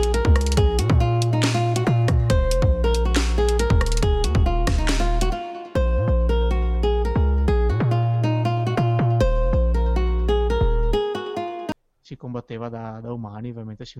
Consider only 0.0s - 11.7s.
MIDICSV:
0, 0, Header, 1, 4, 480
1, 0, Start_track
1, 0, Key_signature, -5, "minor"
1, 0, Tempo, 431655
1, 636, Time_signature, 4, 2, 24, 8
1, 13034, End_track
2, 0, Start_track
2, 0, Title_t, "Nylon-string guitar"
2, 0, Program_c, 0, 24
2, 0, Note_on_c, 0, 68, 80
2, 122, Note_off_c, 0, 68, 0
2, 156, Note_on_c, 0, 70, 81
2, 607, Note_off_c, 0, 70, 0
2, 635, Note_on_c, 0, 68, 99
2, 842, Note_off_c, 0, 68, 0
2, 875, Note_on_c, 0, 66, 70
2, 1082, Note_off_c, 0, 66, 0
2, 1115, Note_on_c, 0, 65, 85
2, 1454, Note_off_c, 0, 65, 0
2, 1477, Note_on_c, 0, 63, 80
2, 1683, Note_off_c, 0, 63, 0
2, 1715, Note_on_c, 0, 65, 92
2, 1922, Note_off_c, 0, 65, 0
2, 1956, Note_on_c, 0, 66, 77
2, 2059, Note_off_c, 0, 66, 0
2, 2074, Note_on_c, 0, 65, 85
2, 2526, Note_off_c, 0, 65, 0
2, 2555, Note_on_c, 0, 72, 122
2, 3119, Note_off_c, 0, 72, 0
2, 3157, Note_on_c, 0, 70, 77
2, 3363, Note_off_c, 0, 70, 0
2, 3395, Note_on_c, 0, 66, 83
2, 3734, Note_off_c, 0, 66, 0
2, 3757, Note_on_c, 0, 68, 78
2, 3963, Note_off_c, 0, 68, 0
2, 3998, Note_on_c, 0, 70, 79
2, 4448, Note_off_c, 0, 70, 0
2, 4478, Note_on_c, 0, 68, 97
2, 4684, Note_off_c, 0, 68, 0
2, 4714, Note_on_c, 0, 66, 80
2, 4922, Note_off_c, 0, 66, 0
2, 4958, Note_on_c, 0, 65, 79
2, 5296, Note_off_c, 0, 65, 0
2, 5318, Note_on_c, 0, 63, 83
2, 5524, Note_off_c, 0, 63, 0
2, 5557, Note_on_c, 0, 65, 91
2, 5763, Note_off_c, 0, 65, 0
2, 5799, Note_on_c, 0, 66, 83
2, 5901, Note_off_c, 0, 66, 0
2, 5915, Note_on_c, 0, 65, 86
2, 6367, Note_off_c, 0, 65, 0
2, 6398, Note_on_c, 0, 72, 109
2, 6961, Note_off_c, 0, 72, 0
2, 6995, Note_on_c, 0, 70, 72
2, 7202, Note_off_c, 0, 70, 0
2, 7235, Note_on_c, 0, 66, 83
2, 7574, Note_off_c, 0, 66, 0
2, 7597, Note_on_c, 0, 68, 76
2, 7803, Note_off_c, 0, 68, 0
2, 7837, Note_on_c, 0, 70, 75
2, 8288, Note_off_c, 0, 70, 0
2, 8316, Note_on_c, 0, 68, 94
2, 8523, Note_off_c, 0, 68, 0
2, 8556, Note_on_c, 0, 66, 68
2, 8763, Note_off_c, 0, 66, 0
2, 8798, Note_on_c, 0, 65, 78
2, 9135, Note_off_c, 0, 65, 0
2, 9157, Note_on_c, 0, 63, 79
2, 9363, Note_off_c, 0, 63, 0
2, 9396, Note_on_c, 0, 65, 88
2, 9603, Note_off_c, 0, 65, 0
2, 9635, Note_on_c, 0, 66, 75
2, 9739, Note_off_c, 0, 66, 0
2, 9755, Note_on_c, 0, 65, 81
2, 10207, Note_off_c, 0, 65, 0
2, 10235, Note_on_c, 0, 72, 107
2, 10800, Note_off_c, 0, 72, 0
2, 10835, Note_on_c, 0, 70, 72
2, 11042, Note_off_c, 0, 70, 0
2, 11076, Note_on_c, 0, 66, 78
2, 11414, Note_off_c, 0, 66, 0
2, 11437, Note_on_c, 0, 68, 74
2, 11643, Note_off_c, 0, 68, 0
2, 11675, Note_on_c, 0, 70, 77
2, 12127, Note_off_c, 0, 70, 0
2, 12157, Note_on_c, 0, 68, 94
2, 12363, Note_off_c, 0, 68, 0
2, 12394, Note_on_c, 0, 66, 76
2, 12602, Note_off_c, 0, 66, 0
2, 12637, Note_on_c, 0, 65, 73
2, 12975, Note_off_c, 0, 65, 0
2, 12995, Note_on_c, 0, 63, 80
2, 13034, Note_off_c, 0, 63, 0
2, 13034, End_track
3, 0, Start_track
3, 0, Title_t, "808-style bass"
3, 0, Program_c, 1, 38
3, 0, Note_on_c, 1, 34, 105
3, 231, Note_off_c, 1, 34, 0
3, 277, Note_on_c, 1, 37, 106
3, 622, Note_off_c, 1, 37, 0
3, 636, Note_on_c, 1, 34, 110
3, 876, Note_on_c, 1, 46, 99
3, 893, Note_off_c, 1, 34, 0
3, 990, Note_off_c, 1, 46, 0
3, 996, Note_on_c, 1, 46, 106
3, 2033, Note_off_c, 1, 46, 0
3, 2076, Note_on_c, 1, 46, 106
3, 2306, Note_off_c, 1, 46, 0
3, 2316, Note_on_c, 1, 46, 106
3, 2546, Note_off_c, 1, 46, 0
3, 2556, Note_on_c, 1, 27, 108
3, 2797, Note_on_c, 1, 29, 98
3, 2813, Note_off_c, 1, 27, 0
3, 2910, Note_off_c, 1, 29, 0
3, 2916, Note_on_c, 1, 34, 106
3, 4072, Note_off_c, 1, 34, 0
3, 4116, Note_on_c, 1, 27, 101
3, 4462, Note_off_c, 1, 27, 0
3, 4476, Note_on_c, 1, 27, 109
3, 4716, Note_on_c, 1, 39, 101
3, 4732, Note_off_c, 1, 27, 0
3, 4830, Note_off_c, 1, 39, 0
3, 4836, Note_on_c, 1, 27, 103
3, 5182, Note_off_c, 1, 27, 0
3, 5196, Note_on_c, 1, 27, 110
3, 5887, Note_off_c, 1, 27, 0
3, 6397, Note_on_c, 1, 34, 106
3, 6637, Note_on_c, 1, 46, 96
3, 6653, Note_off_c, 1, 34, 0
3, 6750, Note_off_c, 1, 46, 0
3, 6757, Note_on_c, 1, 34, 103
3, 7912, Note_off_c, 1, 34, 0
3, 7957, Note_on_c, 1, 37, 98
3, 8302, Note_off_c, 1, 37, 0
3, 8317, Note_on_c, 1, 34, 107
3, 8557, Note_on_c, 1, 46, 95
3, 8573, Note_off_c, 1, 34, 0
3, 8670, Note_off_c, 1, 46, 0
3, 8677, Note_on_c, 1, 46, 104
3, 9713, Note_off_c, 1, 46, 0
3, 9756, Note_on_c, 1, 46, 106
3, 9987, Note_off_c, 1, 46, 0
3, 9996, Note_on_c, 1, 46, 104
3, 10227, Note_off_c, 1, 46, 0
3, 10236, Note_on_c, 1, 27, 102
3, 10477, Note_on_c, 1, 29, 98
3, 10493, Note_off_c, 1, 27, 0
3, 10590, Note_off_c, 1, 29, 0
3, 10596, Note_on_c, 1, 34, 99
3, 11752, Note_off_c, 1, 34, 0
3, 11795, Note_on_c, 1, 27, 98
3, 12141, Note_off_c, 1, 27, 0
3, 13034, End_track
4, 0, Start_track
4, 0, Title_t, "Drums"
4, 36, Note_on_c, 9, 42, 80
4, 147, Note_off_c, 9, 42, 0
4, 156, Note_on_c, 9, 42, 76
4, 267, Note_off_c, 9, 42, 0
4, 276, Note_on_c, 9, 36, 101
4, 388, Note_off_c, 9, 36, 0
4, 396, Note_on_c, 9, 37, 90
4, 396, Note_on_c, 9, 42, 43
4, 456, Note_off_c, 9, 42, 0
4, 456, Note_on_c, 9, 42, 52
4, 507, Note_off_c, 9, 37, 0
4, 516, Note_off_c, 9, 42, 0
4, 516, Note_on_c, 9, 42, 62
4, 576, Note_off_c, 9, 42, 0
4, 576, Note_on_c, 9, 42, 73
4, 636, Note_on_c, 9, 36, 121
4, 637, Note_off_c, 9, 42, 0
4, 637, Note_on_c, 9, 42, 83
4, 747, Note_off_c, 9, 36, 0
4, 748, Note_off_c, 9, 42, 0
4, 875, Note_on_c, 9, 42, 90
4, 986, Note_off_c, 9, 42, 0
4, 996, Note_on_c, 9, 36, 99
4, 1107, Note_off_c, 9, 36, 0
4, 1355, Note_on_c, 9, 42, 96
4, 1466, Note_off_c, 9, 42, 0
4, 1590, Note_on_c, 9, 39, 88
4, 1596, Note_on_c, 9, 42, 84
4, 1597, Note_on_c, 9, 38, 110
4, 1701, Note_off_c, 9, 39, 0
4, 1707, Note_off_c, 9, 42, 0
4, 1708, Note_off_c, 9, 38, 0
4, 1956, Note_on_c, 9, 42, 77
4, 2067, Note_off_c, 9, 42, 0
4, 2316, Note_on_c, 9, 36, 95
4, 2316, Note_on_c, 9, 37, 93
4, 2316, Note_on_c, 9, 42, 71
4, 2427, Note_off_c, 9, 36, 0
4, 2427, Note_off_c, 9, 37, 0
4, 2427, Note_off_c, 9, 42, 0
4, 2556, Note_on_c, 9, 36, 119
4, 2556, Note_on_c, 9, 42, 82
4, 2667, Note_off_c, 9, 36, 0
4, 2668, Note_off_c, 9, 42, 0
4, 2795, Note_on_c, 9, 42, 88
4, 2906, Note_off_c, 9, 42, 0
4, 2916, Note_on_c, 9, 36, 99
4, 3027, Note_off_c, 9, 36, 0
4, 3275, Note_on_c, 9, 42, 92
4, 3386, Note_off_c, 9, 42, 0
4, 3510, Note_on_c, 9, 39, 86
4, 3516, Note_on_c, 9, 42, 88
4, 3517, Note_on_c, 9, 38, 111
4, 3621, Note_off_c, 9, 39, 0
4, 3627, Note_off_c, 9, 42, 0
4, 3628, Note_off_c, 9, 38, 0
4, 3876, Note_on_c, 9, 42, 79
4, 3987, Note_off_c, 9, 42, 0
4, 3996, Note_on_c, 9, 42, 76
4, 4108, Note_off_c, 9, 42, 0
4, 4117, Note_on_c, 9, 36, 98
4, 4228, Note_off_c, 9, 36, 0
4, 4237, Note_on_c, 9, 37, 94
4, 4237, Note_on_c, 9, 42, 44
4, 4296, Note_off_c, 9, 42, 0
4, 4296, Note_on_c, 9, 42, 54
4, 4348, Note_off_c, 9, 37, 0
4, 4356, Note_off_c, 9, 42, 0
4, 4356, Note_on_c, 9, 42, 63
4, 4416, Note_off_c, 9, 42, 0
4, 4416, Note_on_c, 9, 42, 70
4, 4476, Note_off_c, 9, 42, 0
4, 4476, Note_on_c, 9, 36, 123
4, 4476, Note_on_c, 9, 42, 81
4, 4587, Note_off_c, 9, 36, 0
4, 4587, Note_off_c, 9, 42, 0
4, 4715, Note_on_c, 9, 42, 90
4, 4826, Note_off_c, 9, 42, 0
4, 4836, Note_on_c, 9, 36, 99
4, 4947, Note_off_c, 9, 36, 0
4, 5195, Note_on_c, 9, 42, 92
4, 5196, Note_on_c, 9, 36, 97
4, 5196, Note_on_c, 9, 37, 101
4, 5196, Note_on_c, 9, 38, 73
4, 5306, Note_off_c, 9, 42, 0
4, 5307, Note_off_c, 9, 36, 0
4, 5307, Note_off_c, 9, 37, 0
4, 5307, Note_off_c, 9, 38, 0
4, 5430, Note_on_c, 9, 39, 89
4, 5436, Note_on_c, 9, 42, 88
4, 5437, Note_on_c, 9, 38, 109
4, 5541, Note_off_c, 9, 39, 0
4, 5547, Note_off_c, 9, 42, 0
4, 5548, Note_off_c, 9, 38, 0
4, 5796, Note_on_c, 9, 42, 79
4, 5907, Note_off_c, 9, 42, 0
4, 13034, End_track
0, 0, End_of_file